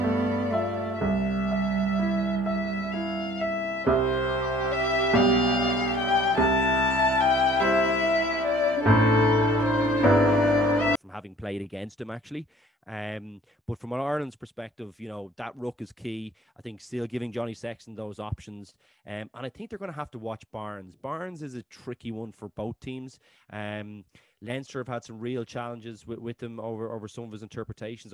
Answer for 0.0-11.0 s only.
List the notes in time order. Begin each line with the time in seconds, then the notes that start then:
Already playing: G2 B3 D5
0.03 A3
0.51 A3 F4 E5
1.00 C2 G3 E5
1.51 E5
1.99 E4
2.45 E5
2.92 E4 F5
3.40 E5
3.86 C2 C3 G3 G4 C5 E5
4.72 E5
5.13 B1 B2 G3 G4 D5 F5
5.97 G5
6.37 C2 C3 E4 A5
7.20 G5
7.60 G3 E4 C5 E5
8.45 D5
8.84 A1 A2 A3 D4 E4 A4 C5
9.62 C5
10.03 G#1 G#2 B3 E4 B4 D5
10.81 E5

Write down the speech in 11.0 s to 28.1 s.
from having played against him actually. Um, but from an Ireland's perspective, you know that ruck is key. I think still giving Johnny Sexton those options, um, and I think they're going to have to watch Barnes. Barnes is a tricky one for both teams. Um, Leinster have had some real challenges with, with him over over some of his interpretations.